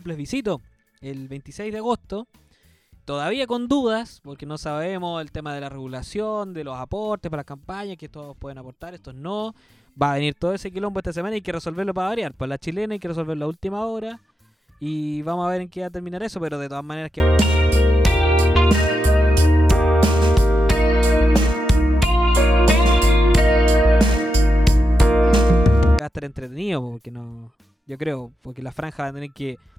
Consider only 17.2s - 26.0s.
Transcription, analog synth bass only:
Already playing: D#2
17.72 C#2
18.05 D#2
18.55 D#2
19.05 C#2
19.37 D#2
20.37 G#1
20.70 A#1
21.20 A#1
21.70 C2
22.03 A#1
23.02 G#1
23.35 A#1
23.84 A#1
24.34 G#1
24.67 A#1
25.66 C#2

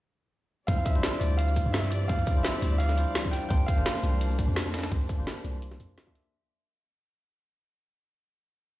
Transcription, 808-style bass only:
0.68 D2
0.95 A1
1.21 D2
1.66 G2
2.09 D2
2.36 A1
2.62 D2
3.50 C2
3.77 G1
4.03 C2
4.48 F2
4.92 C2
5.19 G1
5.45 C2
5.80 F2

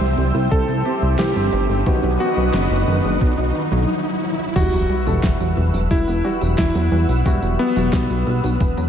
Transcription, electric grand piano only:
Already playing: C5
0.51 A4
1.19 G4
2.20 F#4
4.56 F#4
5.91 E4
6.58 E4
7.59 B3

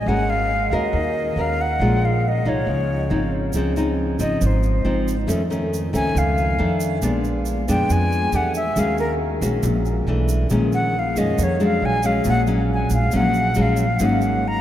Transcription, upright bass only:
0.06 G#1
0.71 D#2
0.93 D#2
1.36 D#2
1.79 A#1
2.45 C2
2.67 C#2
3.11 G#1
3.54 C#2
4.19 G#1
4.41 G#1
4.85 G#1
5.28 F2
5.94 C#2
6.15 C#2
6.60 F2
7.02 A#1
7.68 F2
7.90 F2
8.32 E2
8.76 D#2
9.41 A#1
9.63 A#1
10.07 B1
10.51 A#1
11.16 F2
11.38 F2
11.82 A#1
12.25 A#1
12.90 A#1
13.13 A#1
13.57 A#1
14.00 G#1

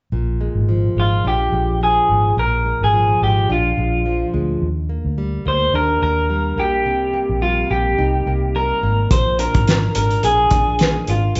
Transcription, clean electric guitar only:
1.00 F4
1.28 G4
1.83 G#4
2.39 A#4
2.84 G#4
3.24 G4
3.52 F4
5.48 C5
5.75 A#4
6.03 A#4
6.59 G4
7.42 F4
7.71 G4
8.56 A#4
9.12 C5
9.40 A#4
9.96 A#4
10.24 G#4
11.10 F4

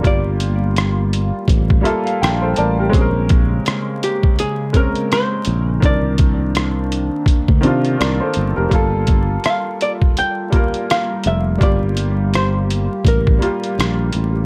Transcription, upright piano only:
Already playing: A#3 F4 A#4
0.00 G3 A#3
0.05 F4 G4
1.81 G3 A#3 F4 E5
1.87 A4
2.05 F5
2.22 G5
2.42 A4 C5
2.57 A#4 D5 A5
2.79 G4 A#4
2.89 G#3 C4 C#4
2.95 G#4
3.01 A#4
4.73 G#3 C4 C#4
4.79 A#4
5.80 D#3 C4 D4
5.86 A#4
7.61 D#3 C4 D4
7.66 F4
7.99 A#4 D5
8.20 A4 C5
8.56 G4 A#4
8.69 G3 A#3 F4
8.75 A4
10.50 G3 A#3 F4
10.56 A#4
11.58 G3 A#3 F4
11.63 G4
13.38 G3 A#3 F4
13.44 G4

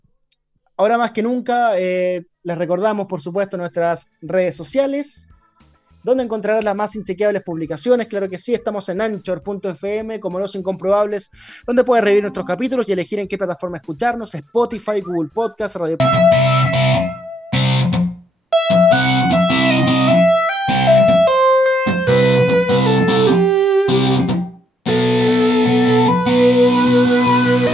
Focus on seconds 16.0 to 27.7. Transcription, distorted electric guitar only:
16.13 muted distorted electric guitar stroke
16.32 C3 G3 C4
16.73 C3 G3 C4
16.94 muted distorted electric guitar stroke
17.53 C3 G3 C4
17.93 muted distorted electric guitar stroke
18.70 muted distorted electric guitar stroke
18.91 C3 G3 C4
19.30 muted distorted electric guitar stroke
19.50 C3 G3 C4
19.87 C3 G3 C4
20.09 muted distorted electric guitar stroke
20.68 C3 G3 C4
21.08 muted distorted electric guitar stroke
21.87 muted distorted electric guitar stroke
22.07 C3 G3 C4
22.48 muted distorted electric guitar stroke
22.69 C3 G3 C4
23.08 C3 G3 C4
23.29 muted distorted electric guitar stroke
23.88 C3 G3 C4
24.28 muted distorted electric guitar stroke
24.86 B2 F#3 B3
25.27 B2 F#3 B3
25.65 B2 F#3 B3
25.85 F#3 B3
26.06 muted distorted electric guitar stroke
26.26 F#3 B3
26.85 B2 F#3 B3
27.05 F#3 B3
27.25 B2 F#3 B3
27.44 F#3 B3
27.64 B2 F#3 B3

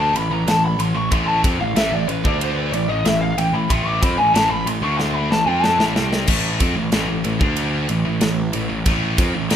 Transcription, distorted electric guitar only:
Already playing: D3 A3 D4
0.15 A2 E3
0.31 A2 E3
0.47 A2 E3
0.79 A2 E3
0.95 A2 E3
1.12 A2 E3 A3
1.43 F3 C4
1.60 A2 E3
1.76 A2 E3
1.92 A2 E3
2.08 A2 E3
2.24 D3 A3 D4
2.73 A2 E3
2.89 A2 E3
3.05 A2 E3
3.38 A2 E3
3.54 A2 E3
3.69 A2 E3 A3
4.02 F3 C4
4.19 A2 E3
4.34 A2 E3
4.51 A2 E3
4.67 A2 E3
4.82 D3 A3 D4
5.31 A2 E3
5.47 F3 C4 F4
5.79 A2 E3
5.95 C3 G3 C4
6.28 A2 E3 A3
6.61 F3 C4
6.76 A2 E3
6.93 A2 E3
7.09 A2 E3
7.25 A2 E3
7.40 D3 A3 D4
7.89 A2 E3
8.05 A2 E3
8.20 A2 E3
8.53 A2 E3
8.69 A2 E3
8.86 A2 E3 A3
9.18 F3 C4
9.34 A2 E3
9.50 A2 E3

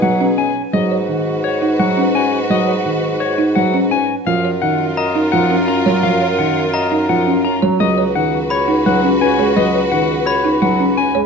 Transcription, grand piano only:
0.02 F#3
0.38 C#4
0.73 F#3
1.09 D#3
1.79 F#3
2.15 C#4
2.50 F#3
2.86 D#3
3.56 F#3
3.91 C#4
4.27 F3
4.62 D#3
5.33 F3
5.68 C#4
5.86 F#3
6.03 F3
6.39 D#3
7.09 F3
7.45 C#4
7.63 F#3
7.80 F#3
8.15 D#3
8.86 F#3
9.21 C#4
9.39 G#3
9.57 F#3
9.92 D#3
10.62 F#3
10.98 C#4
11.15 G#3

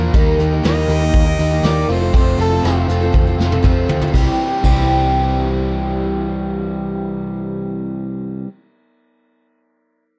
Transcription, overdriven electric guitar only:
Already playing: A#2 F3 A#3 D4 F4
0.14 D#3 A#3 D#4 G4
0.39 A#3 D#4 G4
0.64 D#3 A#3 D#4 G4
0.90 A#3 D#4 G4
1.39 A#3 D#4 G4
1.64 D#3 A#3 D#4 G4
1.89 F2 C3 F3 A3 C4 F4
2.14 F2 C3 F3 A3 C4 F4
2.39 F3 A3 C4 F4
2.63 F3 A3 C4 F4
2.88 F3 A3 C4 F4
3.38 F3 A3 C4 F4
3.63 F2 C3 F3 A3 C4 F4
4.12 C3 E3 G3 C4
4.17 G4
4.62 C3 E3 G3 C4
4.66 G4

